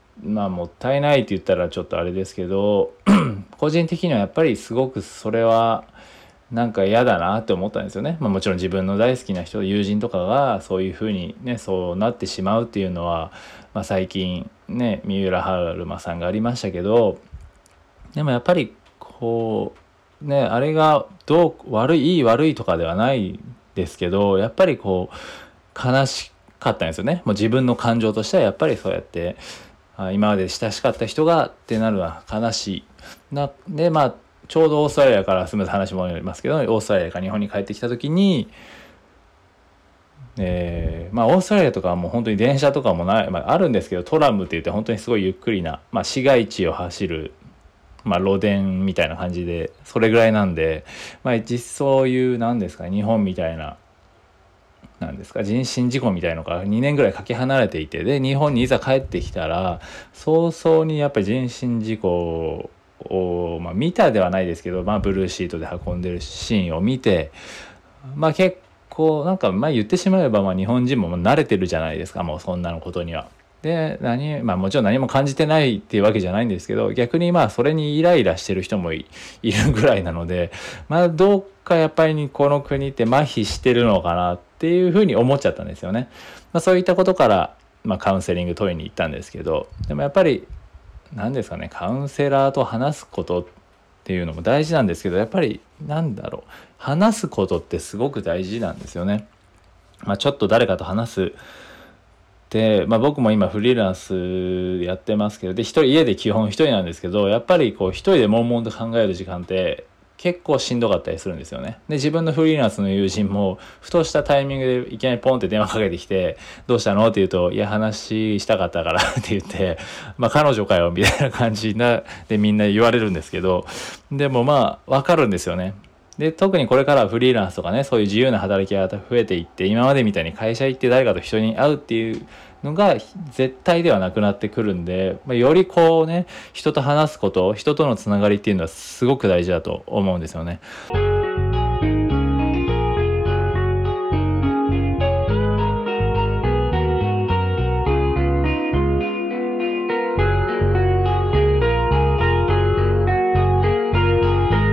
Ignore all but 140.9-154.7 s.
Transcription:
140.90 141.17 F#1 medium
140.90 141.56 F#4 soft
140.94 143.26 F#3 medium
140.94 141.23 G#4 medium
140.94 141.53 G#4 soft
141.23 141.77 F#4 medium
141.37 141.52 F#1 medium
141.52 141.75 A#1 medium
141.52 142.10 G#4 medium
141.81 142.04 G#1 medium
141.81 144.12 A#3 medium
141.81 142.11 D#4 medium
142.10 142.39 C#2 medium
142.10 142.65 C#4 medium
142.10 142.67 G#4 medium
142.39 142.62 B1 medium
142.39 142.54 D#4 medium
142.54 142.97 F4 soft
142.68 142.91 A#1 medium
142.68 143.27 G#4 medium
142.68 142.98 A#4 medium
142.97 143.20 F1 medium
142.97 143.55 F4 medium
142.97 143.55 G#4 medium
143.26 143.49 F#1 loud
143.26 145.28 F#3 medium
143.26 143.85 G#4 medium
143.54 143.89 F#1 medium
143.54 144.14 F#4 medium
143.85 144.43 G#4 medium
144.12 144.46 F#1 loud
144.12 145.61 A#3 medium
144.12 144.42 D#4 medium
144.42 144.95 C#4 medium
144.42 145.00 G#4 medium
144.69 144.92 F#1 medium
144.69 145.34 F4 medium
144.98 145.21 F1 medium
144.98 145.58 G#4 medium
144.98 145.29 C#5 medium
145.27 145.73 G#1 loud
145.27 145.58 G#3 medium
145.27 145.72 B4 medium
145.58 148.73 G#3 medium
145.58 146.14 A#4 medium
145.72 145.86 A#4 medium
145.86 146.99 F#4 medium
145.86 146.39 A#4 medium
146.00 146.11 G#1 medium
146.14 146.37 G#1 medium
146.14 146.72 A#4 medium
146.43 146.66 B1 medium
146.43 148.16 B3 medium
146.43 146.70 G#4 medium
146.72 146.95 D#2 medium
146.72 147.30 F#4 medium
146.72 147.27 A#4 medium
147.01 147.24 G#2 medium
147.01 147.56 F#4 medium
147.28 147.53 F#2 medium
147.28 147.92 A#4 medium
147.28 147.86 A#4 medium
147.57 147.81 B1 medium
147.57 147.87 F#4 medium
147.86 148.10 C#2 loud
147.86 150.17 C#3 medium
147.86 148.45 F4 medium
147.86 148.13 G#4 medium
148.16 148.50 C#2 medium
148.16 149.29 B3 medium
148.16 148.43 F4 medium
148.44 148.74 D#4 medium
148.44 149.00 F4 medium
148.73 148.96 C#2 medium
148.73 150.19 G#3 medium
148.73 149.85 F4 medium
149.01 149.60 F4 medium
149.31 149.88 B3 medium
149.60 151.61 F4 medium
149.89 150.23 B3 medium
149.89 150.16 A#4 medium
150.17 150.41 F#1 loud
150.17 152.48 F#3 medium
150.17 150.72 G#4 loud
150.49 151.34 A#3 medium
150.61 151.30 F#1 medium
150.75 151.29 F#4 medium
151.06 151.91 G#4 medium
151.33 151.62 C#2 loud
151.33 152.77 A#3 medium
151.33 151.60 G#4 loud
151.62 151.85 A#1 medium
151.62 152.17 F4 medium
151.62 152.15 A#4 loud
151.91 152.14 C#2 medium
151.91 153.35 G#4 medium
152.18 152.43 F1 medium
152.18 153.05 F4 medium
152.18 152.47 A#4 loud
152.48 152.71 F#1 loud
152.48 154.51 F#3 medium
152.48 153.03 G#4 loud
152.77 153.12 F#1 loud
152.77 153.62 A#3 medium
153.07 153.63 F#4 loud
153.35 153.69 F#1 loud
153.35 154.22 G#4 medium
153.63 154.72 A#3 medium
153.63 153.93 G#4 loud
153.93 154.16 F#1 loud
153.93 154.56 F4 medium
153.93 154.47 A#4 loud
154.21 154.44 F#1 loud
154.21 154.72 G#4 medium
154.50 154.72 G#1 loud
154.50 154.72 G#3 medium
154.50 154.72 A#4 loud

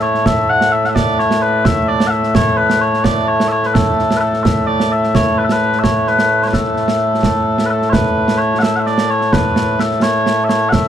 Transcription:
0.00 10.88 A2 medium
0.00 10.88 A3 medium
0.00 0.26 C#5 medium
0.14 snare soft
0.26 0.50 E5 loud
0.26 concert bass drum medium
0.26 snare medium
0.50 0.72 F#5 loud
0.61 snare medium
0.72 0.85 E5 loud
0.84 0.89 F#5 medium
0.84 snare soft
0.89 0.95 E5 medium
0.95 1.19 D5 loud
0.95 concert bass drum medium
0.95 snare medium
1.19 1.42 C#5 medium
1.19 snare soft
1.31 snare medium
1.42 1.65 B4 medium
1.65 1.88 E5 loud
1.65 concert bass drum medium
1.65 snare loud
1.88 2.07 D5 medium
2.00 snare medium
2.07 2.35 E5 loud
2.07 2.10 F#5 loud
2.23 snare soft
2.35 2.57 C#5 loud
2.35 concert bass drum medium
2.35 snare loud
2.57 2.81 B4 medium
2.70 snare medium
2.81 3.04 C#5 medium
2.94 snare soft
3.04 3.28 D5 medium
3.04 concert bass drum medium
3.04 snare loud
3.28 3.48 C#5 medium
3.40 snare medium
3.48 3.66 C#5 loud
3.48 3.52 E5 loud
3.63 3.74 B4 medium
3.63 snare soft
3.74 4.17 A4 medium
3.74 concert bass drum medium
3.74 snare loud
3.99 snare soft
4.11 snare medium
4.17 4.43 A4 medium
4.17 4.20 B4 medium
4.34 snare soft
4.43 4.67 E5 medium
4.43 concert bass drum medium
4.43 snare loud
4.67 4.92 D5 loud
4.80 snare medium
4.92 5.15 E5 medium
5.03 snare soft
5.15 5.38 C#5 loud
5.15 concert bass drum medium
5.15 snare loud
5.38 5.44 B4 medium
5.44 5.52 A4 medium
5.49 5.79 B4 medium
5.49 snare medium
5.72 snare soft
5.79 5.83 E5 medium
5.83 6.08 C#5 medium
5.83 concert bass drum soft
5.83 snare medium
6.07 6.43 B4 medium
6.07 snare soft
6.19 snare medium
6.42 6.47 C#5 soft
6.42 snare soft
6.47 6.53 B4 soft
6.53 7.66 A4 medium
6.53 concert bass drum soft
6.53 snare medium
6.76 snare soft
6.88 snare medium
7.23 concert bass drum soft
7.23 snare medium
7.58 snare medium
7.66 7.70 B4 medium
7.70 7.89 A4 medium
7.82 snare soft
7.89 8.38 B4 medium
7.89 7.93 C#5 medium
7.89 concert bass drum medium
7.89 snare medium
8.28 snare medium
8.38 8.59 C#5 medium
8.59 8.76 E5 medium
8.59 8.62 F#5 medium
8.63 snare medium
8.76 8.87 E5 medium
8.76 8.80 F#5 medium
8.86 9.10 D5 loud
8.86 snare soft
8.98 snare medium
9.10 9.33 C#5 medium
9.21 snare soft
9.33 9.80 B4 medium
9.33 concert bass drum medium
9.33 snare medium
9.56 snare medium
9.79 10.02 A4 medium
9.79 snare medium
9.91 snare soft
10.02 10.44 C#5 medium
10.02 snare loud
10.26 snare medium
10.44 10.49 E5 medium
10.49 10.69 C#5 medium
10.49 snare medium
10.69 10.88 E5 medium
10.69 10.72 F#5 medium
10.69 concert bass drum medium
10.69 snare medium

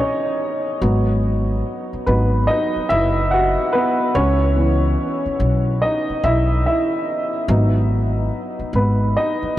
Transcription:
0.00 0.83 C#4 medium
0.00 0.83 D#4 medium
0.00 0.83 C#5 loud
0.00 0.83 D#5 loud
0.81 1.61 G#1 medium
0.81 2.06 F#3 medium
0.81 2.06 B3 medium
1.93 muted upright bass stroke medium
2.06 2.46 G#1 medium
2.06 2.44 F#3 soft
2.06 2.46 B3 medium
2.06 2.45 D#4 medium
2.06 2.49 B4 medium
2.47 2.87 D#4 medium
2.47 2.90 D#5 loud
2.76 muted upright bass stroke soft
2.89 3.55 F#1 medium
2.89 3.29 E4 medium
2.89 3.32 E5 loud
3.31 3.71 F#4 medium
3.31 3.70 F#5 loud
3.73 4.13 B3 medium
3.73 4.16 B4 loud
4.15 4.94 C#2 loud
4.15 5.78 C#4 medium
4.15 5.86 C#5 loud
4.56 7.44 E3 medium
4.56 7.44 B3 medium
5.26 muted upright bass stroke soft
5.40 5.79 B1 medium
5.82 6.21 D#4 medium
5.82 6.24 D#5 loud
6.10 muted upright bass stroke soft
6.24 6.63 B1 medium
6.24 6.63 E4 medium
6.24 6.65 E5 medium
6.66 7.31 E4 medium
6.66 7.30 E5 medium
7.48 8.27 G#1 loud
7.48 9.58 F#3 medium
7.48 8.74 B3 medium
7.48 9.16 D#4 medium
8.59 muted upright bass stroke medium
8.73 9.12 G#1 medium
8.73 9.13 B3 medium
8.73 9.17 B4 medium
9.17 9.58 D#4 medium
9.17 9.58 D#5 loud
9.42 muted upright bass stroke medium

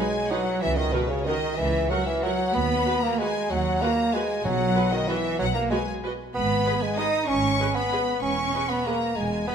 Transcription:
0.00 0.30 G#3 medium
0.00 0.32 G#3 medium
0.00 0.30 G#5 medium
0.30 0.63 F#3 medium
0.30 0.62 F#3 medium
0.30 0.39 D#4 medium
0.30 0.39 B4 medium
0.30 0.38 F#5 soft
0.30 0.62 F#5 medium
0.62 0.88 C#2 medium
0.62 0.79 E3 medium
0.62 0.77 E3 medium
0.62 0.77 E5 medium
0.77 0.93 D#3 medium
0.77 0.94 D#3 medium
0.77 0.93 D#5 medium
0.93 1.11 B2 medium
0.93 1.10 B2 medium
0.93 1.01 F#4 medium
0.93 1.01 A#4 medium
0.93 1.10 B4 medium
0.93 1.01 F#5 medium
1.09 1.27 C#3 medium
1.09 1.26 C#5 medium
1.26 1.56 D#3 medium
1.26 1.58 D#3 medium
1.26 1.35 F#4 medium
1.26 1.35 A#4 medium
1.26 1.57 D#5 medium
1.26 1.34 F#5 medium
1.57 1.85 C#2 medium
1.57 1.91 E3 medium
1.57 1.89 E3 medium
1.57 1.90 E5 medium
1.89 2.06 F#3 medium
1.89 1.97 F#3 medium
1.89 1.99 F#4 medium
1.89 1.99 A#4 medium
1.89 1.98 F#5 medium
1.89 2.06 F#5 medium
2.06 2.25 E3 medium
2.06 2.23 E3 medium
2.06 2.23 E5 medium
2.23 2.54 F#3 medium
2.23 2.32 F#4 medium
2.23 2.31 A#4 medium
2.23 2.54 F#5 medium
2.23 2.32 F#5 medium
2.54 2.81 D#2 medium
2.54 3.04 B3 medium
2.54 3.03 B3 medium
2.54 3.03 B5 medium
2.86 2.94 F#4 medium
2.86 2.94 B4 medium
2.86 2.94 F#5 medium
3.02 3.20 A#3 medium
3.02 3.19 A#3 medium
3.02 3.19 A#5 medium
3.19 3.52 G#3 loud
3.19 3.50 G#3 medium
3.19 3.27 F#4 medium
3.19 3.27 B4 medium
3.19 3.27 F#5 medium
3.19 3.50 G#5 medium
3.50 3.76 D#2 medium
3.50 3.83 F#3 medium
3.50 3.81 F#3 medium
3.50 3.81 F#5 medium
3.81 4.16 A#3 loud
3.81 4.13 A#3 medium
3.81 3.90 F#4 medium
3.81 3.90 B4 medium
3.81 3.90 F#5 medium
3.81 4.14 A#5 medium
4.13 4.45 G#3 medium
4.13 4.44 G#3 medium
4.13 4.22 F#4 medium
4.13 4.22 B4 medium
4.13 4.22 F#5 soft
4.13 4.44 G#5 medium
4.44 4.70 B1 medium
4.44 4.89 B2 medium
4.44 4.92 F#3 medium
4.44 4.94 F#3 medium
4.44 4.92 F#5 medium
4.76 4.84 F#4 medium
4.76 4.84 B4 medium
4.76 4.84 D#5 medium
4.92 5.09 D#3 medium
4.92 5.09 D#5 medium
5.08 5.39 E3 medium
5.08 5.17 F#4 medium
5.08 5.17 B4 medium
5.08 5.16 D#5 medium
5.08 5.40 E5 medium
5.39 5.66 B1 medium
5.39 5.46 F#3 medium
5.39 5.55 F#5 medium
5.54 5.70 A#3 medium
5.54 5.71 A#3 medium
5.54 5.61 A#5 medium
5.70 5.78 G#3 medium
5.70 5.88 G#3 medium
5.70 5.79 F#4 medium
5.70 5.79 B4 medium
5.70 5.79 D#5 medium
5.70 5.87 G#5 medium
6.04 6.12 F#4 medium
6.04 6.12 B4 medium
6.04 6.12 D#5 medium
6.35 6.60 G#1 medium
6.35 6.84 B3 medium
6.35 6.79 B3 medium
6.35 6.79 B5 medium
6.66 6.74 G#4 medium
6.66 6.74 B4 medium
6.66 6.74 D#5 medium
6.82 6.98 G#3 medium
6.82 7.00 G#3 medium
6.82 6.98 G#5 medium
6.97 7.29 D#4 medium
6.97 7.30 D#4 medium
6.97 7.07 G#4 medium
6.97 7.07 B4 medium
6.97 7.06 D#5 medium
6.97 7.28 D#6 medium
7.28 7.54 G#1 medium
7.28 7.77 C#4 medium
7.28 7.76 C#4 medium
7.28 7.74 C#6 medium
7.59 7.68 G#4 medium
7.59 7.68 B4 medium
7.59 7.67 D#5 medium
7.75 8.21 B3 medium
7.75 8.22 B3 medium
7.75 8.21 B5 medium
7.92 8.00 G#4 soft
7.92 8.00 B4 medium
7.92 8.00 D#5 soft
8.22 8.48 E1 medium
8.22 8.71 C#4 medium
8.22 8.69 C#4 medium
8.22 8.69 C#6 medium
8.53 8.62 G#4 medium
8.53 8.62 B4 medium
8.53 8.61 D#5 soft
8.70 8.87 B3 medium
8.70 8.86 B3 medium
8.70 8.86 B5 medium
8.86 9.18 A#3 medium
8.86 9.17 A#3 medium
8.86 8.95 G#4 soft
8.86 8.95 B4 soft
8.86 8.94 D#5 soft
8.86 9.17 A#5 medium
9.16 9.43 E1 medium
9.16 9.47 G#3 medium
9.16 9.48 G#5 medium
9.48 9.54 B3 medium
9.48 9.54 G#4 soft
9.48 9.54 B4 medium
9.48 9.54 D#5 soft
9.48 9.54 B5 medium

